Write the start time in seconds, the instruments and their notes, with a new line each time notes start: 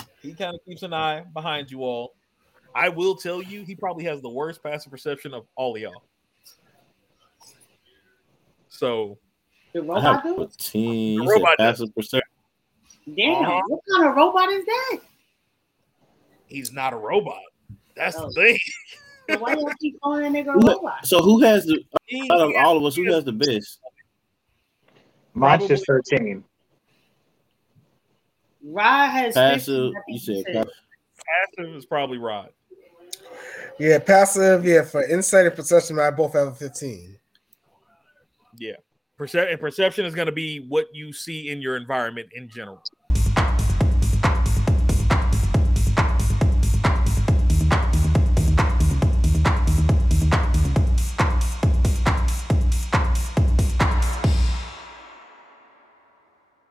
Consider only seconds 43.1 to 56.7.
43.15 fm bass G#1, open hi-hat, ride
43.26 fm bass G#1, closed hi-hat
43.37 kick, clap, closed hi-hat, ride
43.48 closed hi-hat
43.59 fm bass G#1, open hi-hat, ride
43.70 fm bass F#1, closed hi-hat
43.81 kick, closed hi-hat, ride
43.92 closed hi-hat
44.02 fm bass G#1, open hi-hat, ride
44.13 fm bass G#1, closed hi-hat
44.24 kick, clap, closed hi-hat, ride
44.35 closed hi-hat
44.46 fm bass G#1, open hi-hat, ride
44.57 fm bass G#1, closed hi-hat
44.67 kick, closed hi-hat, ride
44.78 closed hi-hat
44.89 fm bass G#1, kick, open hi-hat, ride
45.00 fm bass G#1, closed hi-hat
45.11 kick, clap, closed hi-hat, ride
45.22 closed hi-hat
45.33 fm bass G#1, open hi-hat, ride
45.43 fm bass F#1, closed hi-hat
45.54 kick, closed hi-hat, ride
45.65 closed hi-hat
45.76 fm bass G#1, open hi-hat, ride
45.87 fm bass G#1, closed hi-hat
45.98 kick, clap, closed hi-hat, ride
46.09 closed hi-hat
46.20 fm bass G#1, open hi-hat, ride
46.30 fm bass G#1, closed hi-hat
46.41 kick, closed hi-hat, ride
46.52 closed hi-hat
46.63 fm bass G#1, open hi-hat, ride
46.74 fm bass G#1, closed hi-hat
46.85 kick, clap, closed hi-hat, ride
46.96 closed hi-hat
47.06 fm bass G#1, open hi-hat, ride
47.17 fm bass G#1, closed hi-hat
47.28 kick, closed hi-hat, ride
47.39 closed hi-hat
47.50 fm bass D#2, open hi-hat, ride
47.61 fm bass D#2, closed hi-hat
47.72 kick, clap, closed hi-hat, ride
47.83 closed hi-hat
47.93 fm bass D#2, open hi-hat, ride
48.04 fm bass D#2, closed hi-hat
48.15 kick, closed hi-hat, ride
48.26 closed hi-hat
48.37 fm bass D#2, kick, open hi-hat, ride
48.48 fm bass D#2, closed hi-hat
48.59 kick, clap, closed hi-hat, ride
48.70 closed hi-hat
48.80 fm bass D#2, open hi-hat, ride
48.91 fm bass C#2, closed hi-hat
49.02 kick, closed hi-hat, ride
49.13 closed hi-hat
49.24 fm bass D#2, open hi-hat, ride
49.35 fm bass D#2, closed hi-hat
49.46 kick, clap, closed hi-hat, ride
49.57 closed hi-hat
49.67 fm bass D#2, open hi-hat, ride
49.78 fm bass D#2, closed hi-hat
49.89 kick, closed hi-hat, ride
50.00 closed hi-hat
50.11 fm bass D#2, open hi-hat, ride
50.22 fm bass D#2, closed hi-hat
50.32 kick, clap, closed hi-hat, ride
50.43 closed hi-hat
50.54 fm bass D#2, open hi-hat, ride
50.65 fm bass C#2, closed hi-hat
50.76 kick, closed hi-hat, ride
50.87 closed hi-hat
50.98 open hi-hat, ride
51.09 closed hi-hat
51.19 kick, clap, closed hi-hat, ride
51.30 closed hi-hat
51.41 open hi-hat, ride
51.52 closed hi-hat
51.63 kick, closed hi-hat, ride
51.74 closed hi-hat
51.85 kick, open hi-hat, ride
51.96 closed hi-hat
52.06 kick, clap, closed hi-hat, ride
52.17 closed hi-hat
52.28 open hi-hat, ride
52.39 closed hi-hat
52.50 kick, closed hi-hat, ride
52.61 closed hi-hat
52.72 open hi-hat, ride
52.83 closed hi-hat
52.93 kick, clap, closed hi-hat, ride
53.04 closed hi-hat
53.15 open hi-hat, ride
53.26 closed hi-hat
53.37 kick, closed hi-hat, ride
53.48 closed hi-hat
53.59 kick, open hi-hat, ride
53.70 closed hi-hat
53.80 kick, clap, closed hi-hat, ride
53.91 closed hi-hat
54.02 open hi-hat, ride
54.13 closed hi-hat
54.24 kick, crash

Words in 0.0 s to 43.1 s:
he kind of keeps an eye behind you all. I will tell you, he probably has the worst passive perception of all of y'all. So The I robot have do? a team. The robot does. passive perception. Damn, Uh-huh. what kind of robot is that? he's not a robot. That's Oh. the thing. So why y'all keep calling that nigga a Who- robot? So who has the out of all of us? Who has the best? Mine's just 13. Rod has Passive. 15, You said said. passive. passive is probably Rod. Yeah, passive. Yeah, for insight and perception, I both have a 15. Yeah. Percep- and perception is going to be what you see in your environment in general,